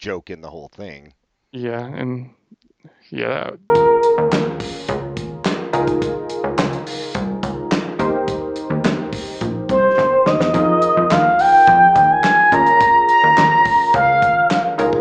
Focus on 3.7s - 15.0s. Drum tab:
HH |x-x-x-o-x-x-x-xx|x-x-xxo-x-x-x-x-|x-x-x-o-x-x-----|x-x-x-o-x-x-x-xx|
CP |----x-------x---|----x-------x---|----x-----------|----x-------x---|
SD |----o-------o---|----o-------o---|----o-------o-oo|----o-------o---|
BD |o-----o-o-o----o|o-------o-o---o-|o-----o-o-o-----|o-------o-o---o-|

HH |x-x-x-o-x-x-x-x-|
CP |----x-------x---|
SD |----o-------o---|
BD |o-----o-o-o----o|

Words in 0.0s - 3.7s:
joke in the whole thing. yeah, and yeah,